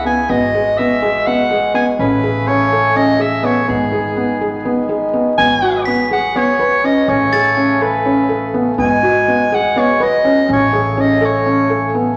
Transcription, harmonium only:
0.00 0.28 C#3 medium
0.00 0.29 B3 medium
0.00 0.28 E4 medium
0.29 1.98 B2 medium
0.29 1.98 G#3 medium
0.29 1.98 F#4 medium
2.00 3.68 C#3 medium
2.00 3.68 A3 medium
2.00 5.36 G#4 medium
3.67 5.36 D#3 medium
3.67 5.36 B3 medium
5.37 7.07 F#3 medium
5.37 7.06 B3 medium
5.37 7.06 G#4 medium
7.08 8.77 C#3 medium
7.08 8.77 A3 medium
7.08 8.77 G#4 medium
8.79 10.47 B2 medium
8.79 10.47 G#3 medium
8.79 10.47 F#4 medium
10.49 12.17 C#3 medium
10.49 12.17 A3 medium
10.49 12.17 G#4 medium

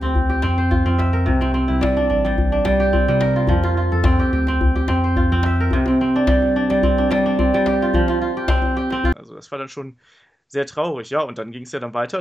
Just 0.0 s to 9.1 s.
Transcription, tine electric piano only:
0.00 0.44 D2 medium
0.44 0.82 F2 medium
0.86 1.27 F2 medium
1.28 1.66 C2 medium
1.69 1.95 C2 medium
2.10 2.66 A1 medium
2.66 3.05 C2 medium
3.09 3.50 C3 medium
3.50 3.88 F2 medium
3.92 4.17 F2 medium
4.33 4.89 D2 medium
4.89 5.27 F2 medium
5.31 5.68 F2 medium

